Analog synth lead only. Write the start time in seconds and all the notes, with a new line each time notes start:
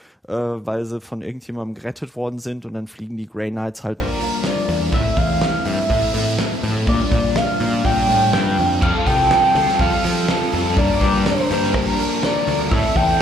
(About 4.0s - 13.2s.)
Already playing: A#4
4.46 D5
4.94 E5
5.18 F5
5.67 E5
6.89 D5
7.37 F5
7.60 F5
7.85 G5
8.33 G5
8.82 F5
9.06 G5
9.81 F5
10.78 D5
11.27 C5
11.75 A#4
12.24 D5
12.71 E5
12.96 G5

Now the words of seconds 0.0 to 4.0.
äh, weil sie von irgendjemandem gerettet worden sind und dann fliegen die Grey Knights halt